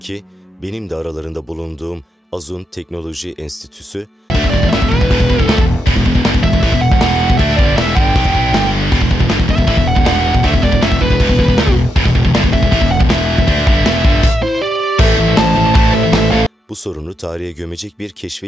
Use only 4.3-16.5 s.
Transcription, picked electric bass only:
\new Staff \with { instrumentName = "Picked electric bass" } { \clef bass \time 4/4 \key e \minor \tempo 4 = 158 d,16 e,,16 e,,16 e,,16 fis,,16 e,,16 e,,16 e,,16 e,,16 e,,16 e,,16 e,,16 d,16 e,,8 r16 | e,,16 e,,16 e,,16 e,,16 g,,16 e,,16 e,,16 e,,16 a,,16 e,,8 e,,16 e,,8. e,,16 | d,8 g,,8 e,,8 g,,8 b,,16 e,,16 b,,8 g,,4 | e,,16 e,,16 e,,16 e,,16 g,,16 e,,16 e,,16 e,,16 a,,16 e,,8 e,,16 e,,8. e,,16 |
d,16 e,,16 e,,16 e,,16 fis,,16 e,,16 e,,16 e,,16 e,,16 e,,16 e,,16 e,,16 d,16 e,,8 r16 | e,,16 e,,16 e,,16 e,,16 g,,16 e,,16 e,,16 e,,16 a,,16 e,,8 e,,16 e,,8. e,,16 | d,8 g,,8 e,,8 g,,8 r2 | \key a \minor a,,8 a,,8 a,,8 a,,8 a,,4 a,,8 a,,8 | }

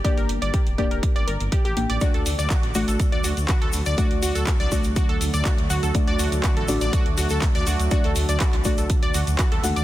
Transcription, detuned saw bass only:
\new Staff \with { instrumentName = "Detuned saw bass" } { \clef bass \time 4/4 \key d \phrygian \tempo 4 = 122 r16 g,,16 g,,16 g,,16 r16 d,,16 d,,16 d,,16 r16 g,,16 g,,16 g,,16 r16 a,,16 a,,16 a,,16 | r16 d,16 d,16 d,16 r16 a,,16 a,,16 a,,16 r16 d,16 d,16 d,16 r16 d,16 d,16 d,16 | r16 d,16 d,16 d,16 r16 c,16 c,16 c,16 r16 d,16 d,16 d,16 r16 d,16 d,16 d,16 | r16 d,16 d,16 d,16 r16 a,,16 a,,16 a,,16 r16 d,16 d,16 d,16 r16 d,16 d,16 d,16 |
r16 d,16 d,16 d,16 r16 c,16 c,16 c,16 r16 d,16 d,16 d,16 r16 ees,16 ees,16 ees,16 | }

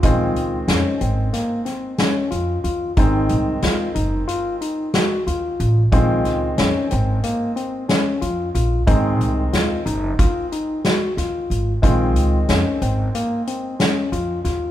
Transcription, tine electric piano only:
\new Staff \with { instrumentName = "Tine electric piano" } { \time 9/8 \key bes \minor \tempo 4. = 61 f'4 des'8 c'8 bes8 c'8 des'8 f'8 f'8 | ees'4 f'8 ees'8 f'8 ees'8 ges'8 f'4 | f'4 des'8 c'8 bes8 c'8 des'8 f'8 f'8 | ees'4 f'8 ees'8 f'8 ees'8 ges'8 f'4 |
f'4 des'8 c'8 bes8 c'8 des'8 f'8 f'8 | }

